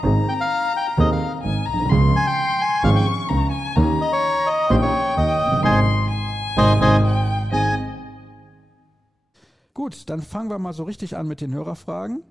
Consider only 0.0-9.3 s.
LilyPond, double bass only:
\new Staff \with { instrumentName = "Double bass" } { \clef bass \time 4/4 \key aes \major \tempo 4 = 129 aes,,8 r4. ees,8 r8 aes,,8 ces,8 | des,8 r4. aes,,8 r8 des,8 r8 | ees,8 r4. bes,,8 r8 ees,8 ges,,8 | aes,,8 r4. aes,,8 aes,,8 r4 |
aes,,8 r2. r8 | }